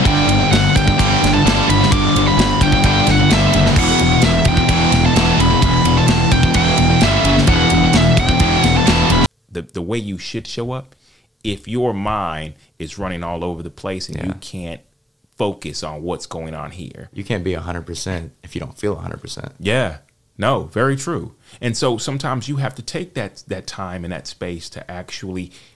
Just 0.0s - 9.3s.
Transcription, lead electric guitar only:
0.07 0.51 G5 loud
0.51 0.75 F#5 medium
0.76 1.33 G5 loud
1.34 1.66 A5 loud
1.70 1.92 B5 loud
1.92 2.24 D6 loud
2.27 2.62 B5 loud
2.63 2.85 G5 loud
2.86 3.07 G5 loud
3.11 3.33 F#5 medium
3.33 3.64 E5 loud
3.79 4.21 F#5 loud
4.25 4.48 E5 medium
4.48 5.05 G5 loud
5.06 5.37 A5 loud
5.41 5.62 B5 loud
5.63 5.98 B5 loud
5.98 6.32 A5 loud
6.32 6.55 G5 medium
6.57 6.99 G5 loud
7.04 7.35 E5 medium
7.49 7.96 F#5 loud
7.97 8.19 E5 medium
8.20 8.62 G5 loud
8.62 8.77 F#5 loud
8.77 9.12 A5 medium
9.12 9.26 B5 loud

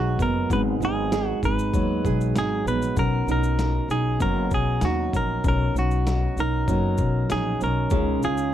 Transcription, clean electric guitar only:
0.00 0.21 F#4 medium
0.22 0.49 A#4 medium
0.53 0.61 B4 loud
0.85 1.28 G#4 medium
1.28 1.40 F#4 medium
1.45 2.38 B4 loud
2.38 2.68 G#4 medium
2.68 2.96 B4 medium
2.99 3.30 A#4 loud
3.32 3.91 A#4 medium
3.91 4.19 G#4 medium
4.22 4.53 A#4 loud
4.54 4.85 G#4 medium
4.85 5.15 F#4 medium
5.17 5.47 A#4 medium
5.48 5.75 A#4 loud
5.79 6.41 F#4 medium
6.40 7.31 A#4 loud
7.32 7.63 G#4 medium
7.64 8.24 A#4 medium
8.25 8.53 G#4 medium

